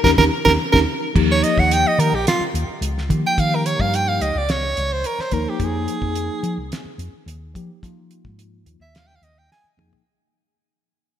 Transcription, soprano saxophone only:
0.04 A#4
0.18 A#4
0.45 A#4
0.72 A#4
1.32 C#5
1.43 D#5
1.59 F#5
1.73 G5
1.87 D#5
1.99 A#4
2.15 G4
2.28 F4
3.26 G5
3.39 F5
3.55 A#4
3.66 C#5
3.81 F5
3.95 G5
4.08 F5
4.22 D#5
4.38 D5
4.51 C#5
4.92 C5
5.06 A#4
5.21 C5
5.33 A#4
5.49 G4
5.64 G#4
8.82 E5
8.97 F5
9.07 G5
9.16 F5
9.23 D#5
9.38 G5
9.52 G#5

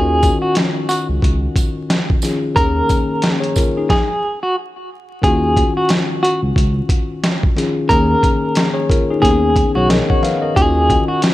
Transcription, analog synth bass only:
Already playing: D#2
1.09 C#2
1.23 C#2
2.57 D#2
5.23 D#2
6.43 C#2
6.56 C#2
7.90 D#2
9.23 D#2
9.76 B1
10.57 D#2

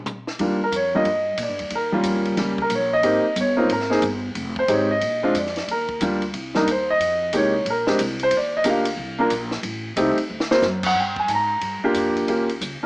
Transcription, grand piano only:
0.40 G3 A#3 D4 F4
0.64 A#4
0.76 C#5
0.95 G3 A#3 D4 F4 D#5
1.43 D5
1.75 A#4
1.92 G3 A#3 C#4 F4
2.37 G3 A#3 C#4 G4
2.62 A#4
2.75 C#5
2.93 D#5
3.03 A#3 C4 D#4 G4
3.40 C#5
3.57 A#3 C4 D#4 F4
3.73 A#4
3.90 A#3 C4 D#4 G#4
4.59 C5
4.68 G#3 C4 D#4 G4 C#5
4.91 D#5
5.23 G#3 C4 D4 F4
5.38 D5
5.71 A#4
6.02 G3 A#3 D4 F4
6.55 G3 A#3 D4 D#4 A#4
6.71 C5
6.90 D#5
7.33 G#3 A#3 D#4 G4 C#5
7.70 A#4
7.87 G#3 C4 D4 G4
8.23 C5
8.37 D5
8.57 D#5
8.64 A#3 D4 F4 G4
8.70 F5
9.19 A#3 D4 F4 A#4
9.96 A3 C4 D#4 G4
10.51 A#3 C4 F#4 C5
10.86 F#5
11.00 G5
11.19 G#5
11.30 A5
11.35 A#5
11.84 A#3 D4 F4 G4
12.28 A#3 C#4 F4 G4

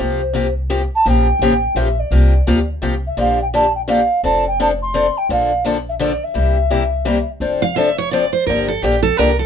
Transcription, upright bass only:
0.00 C2
1.06 A#1
1.39 A1
1.75 A#1
2.11 C2
2.47 D2
2.82 C2
3.17 A#1
4.23 F1
5.29 A#1
6.35 C2
7.40 F1
8.47 G1
8.82 A#1
9.19 C2

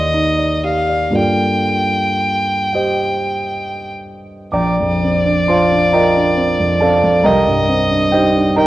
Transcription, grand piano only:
Already playing: D#2 D5
0.14 D#4
0.38 D5
0.64 G4
0.89 D5
1.10 G2 A#3 F4 A4 D5
2.73 G4 C5 D#5 G5
4.52 A#1 D5 G5 A#5 D6
4.80 F2
5.03 C4
5.26 D4
5.48 F4 C5 F5 A5 C6
5.72 D4
5.93 F4 A#4 D#5 G5 A#5
6.16 D4
6.37 C4
6.60 F2
6.81 C4 A4 D5 F5 A5
7.03 F2
7.23 C2 A#4 D#5 G5 A#5
7.47 G2
7.69 C4
7.91 D4
8.12 D#4 G4 C5 D#5 G5
8.35 D4
8.56 D#4 A#4 D#5 G5 A#5

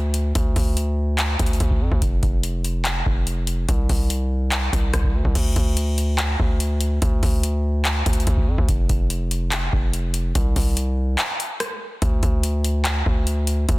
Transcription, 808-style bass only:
Already playing: D2
0.35 D2
0.56 D2
1.39 D2
1.60 D2
1.81 F2
1.92 D2
2.02 F1
2.23 F1
3.06 F1
3.69 C2
3.89 C2
4.73 C2
4.94 C2
5.14 D2
5.25 C2
5.35 D2
5.56 D2
6.39 D2
7.02 D2
7.23 D2
8.06 D2
8.27 D2
8.48 F2
8.58 D2
8.69 F1
8.89 F1
9.73 F1
10.35 C2
10.56 C2
12.02 D2
12.23 D2
13.06 D2
13.69 D2

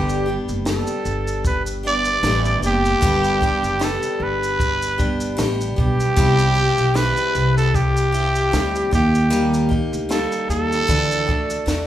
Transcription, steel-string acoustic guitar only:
Already playing: G2 D3 G3 B3 D4 G4
0.26 G3 B3 D4 G4
0.65 G3 B3 D4 G4
1.83 G3 B3 D4 G4
2.23 G3 B3 D4 G4
2.62 G3 B3 D4 G4
3.01 G2 D3 G3 B3 D4 G4
3.41 G3 B3 D4 G4
3.79 G3 B3 D4 G4
4.98 G3 B3 D4 G4
5.37 G3 B3 D4 G4
5.76 G3 B3 D4 G4
6.16 C3 G3 C4 E4 G4
6.55 E4 G4
6.59 C4
6.94 G3 C4 E4 G4
8.12 C4 E4 G4
8.52 G3 C4 E4 G4
8.91 A#3 D#4 G4
9.30 D#3 G3 A#3 D#4 G4
9.69 D#4 G4
9.73 A#3
10.09 G3 A#3 D#4 G4
10.87 D3 E3 A3 D4 F#4 D5
11.27 D4 F#4 D5
11.31 A3
11.66 A3 D4 F#4 D5

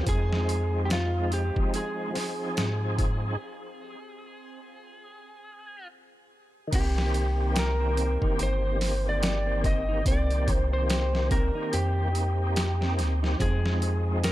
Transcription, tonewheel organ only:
0.03 F3 C4
0.10 G#3 D#4
2.11 F3 C4
2.17 D#4 G#4
6.67 D#3 A#3
6.74 C4 G4
8.76 D#3 A#3
8.82 C4 G4
10.02 D#3 A#3
10.08 C4 G4
12.11 A#3 D#4
12.18 C4 G4
13.36 F3 C4
13.43 G#3 D#4

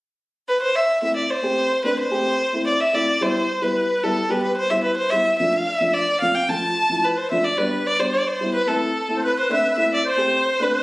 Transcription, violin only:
0.49 B4
0.62 C5
0.76 E5
1.03 E5
1.16 D5
1.30 C5
1.85 B4
2.00 C5
2.67 D5
2.80 E5
2.95 D5
3.22 C5
3.62 B4
4.03 A4
4.30 B4
4.43 B4
4.57 C5
4.70 E5
4.84 B4
4.97 C5
5.10 E5
5.38 E5
5.53 F5
5.67 E5
5.94 D5
6.21 F5
6.35 G5
6.49 A5
7.04 B4
7.17 C5
7.31 E5
7.44 D5
7.58 B4
7.87 D5
8.00 C5
8.13 D5
8.27 C5
8.54 B4
8.68 A4
9.25 B4
9.39 C5
9.53 E5
9.78 E5
9.94 D5
10.08 C5
10.63 B4
10.75 C5

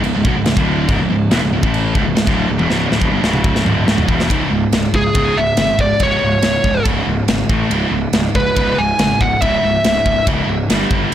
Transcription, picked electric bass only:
0.04 C#1
0.16 C#1
0.25 B1
0.37 C#1
0.47 C#1
0.56 D1
0.89 C#1
1.00 C#1
1.11 C#1
1.32 E1
1.43 C#1
1.53 C#1
1.63 A1
1.95 C#1
2.07 C#1
2.17 C#1
2.27 D1
2.49 C#1
2.60 E1
2.70 C#1
2.91 D1
3.02 E1
3.12 G1
3.22 C#1
3.65 D1
3.87 C#1
4.09 E1
4.30 C#1
4.51 C#1
4.72 C#1
4.94 C#1
5.15 C#1
5.36 C#1
5.57 G#1
5.79 C#1
6.00 C#1
6.22 C#1
6.43 C#1
6.64 C#1
6.86 C#1
7.07 C#1
7.28 G#1
7.49 A1
7.70 C#1
7.91 C#1
8.13 C#1
8.35 C#1
8.57 C#1
8.78 C#1
8.99 G#1
9.21 C#1
9.42 C#1
9.63 C#1
9.85 C#1
10.06 C#1
10.27 C#1
10.47 C#1
10.69 G1
10.91 G1

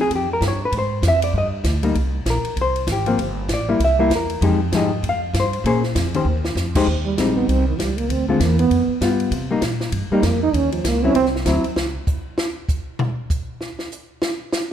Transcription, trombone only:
7.05 G3
7.17 G#3
7.36 B3
7.49 C4
7.68 D#3
7.80 G3
7.97 A#3
8.11 C4
8.29 G#3
8.42 A#3
8.60 B3
10.12 G3
10.25 A#3
10.43 D#4
10.55 C#4
10.72 F3
10.86 A#3
11.05 C#4
11.16 C4

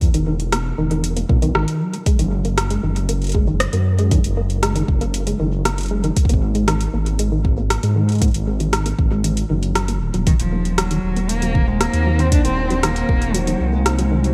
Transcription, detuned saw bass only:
0.14 E1
0.78 E1
1.29 B1
1.42 B1
1.55 G#1
2.19 F#1
2.83 F#1
3.73 F#2
4.24 F#1
4.88 F#1
5.40 F#1
6.29 G#1
6.93 G#1
7.83 G#2
8.34 G#1
8.99 G#1
9.50 F#1
10.01 D#1
10.14 D#1
10.40 D#1
11.04 D#1
11.93 D#2
12.45 D#1
13.09 D#1
13.60 C2

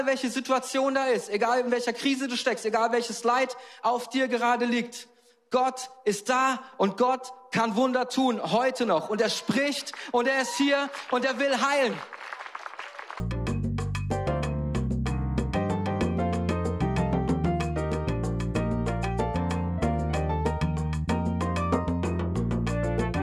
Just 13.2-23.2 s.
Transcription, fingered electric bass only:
Already playing: A#1
13.48 G1
14.27 D2
14.75 C2
15.53 G2
16.01 F2
16.80 C2
17.28 D#2
18.07 A#1
18.55 A#1
19.34 F2
19.82 D#2
20.61 D#2
21.08 F2
21.87 F2
22.35 A#1
23.15 F2

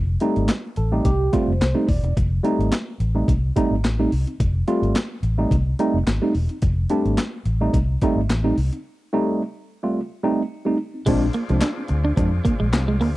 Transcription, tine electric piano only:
0.21 G3 A3 C4 D#4
0.77 A4
0.92 G3 A3 C4 D#4 G4
1.05 G4
1.32 G3 A3 C4 F4 C5
1.61 C5
1.74 G3 A3 C4 D#4
1.89 D5
2.04 C4 D#4
2.44 G3 A3 C4 D#4
3.15 G3 A3 C4 D#4
3.56 G3 A3 C4 D#4
3.99 G3 A3 C4 D#4
4.27 C4 D#4
4.67 G3 A3 C4 F4
5.38 G3 A3 C4 D#4
5.79 G3 A3 C4 D#4
6.22 G3 A3 C4 D#4
6.50 C4 D#4
6.90 G3 A3 C4 D4
7.61 G3 A3 C4 D#4
8.02 G3 A3 C4 D#4
8.44 G3 A3 C4 D#4
8.72 C4 D#4
9.13 G3 A3 C4 D#4
9.83 G3 A3 C4 F4
10.23 G3 A3 C4 D#4
10.65 G3 A3 C4 D#4
10.94 C4 D#4
11.08 F3 G#3 C4 D4
11.50 F3 G#3 C4 D4
11.77 C4 D4
11.90 C4 D4
12.17 F3 G#3 C4 D4
12.44 C4 D4
12.72 C4 D4

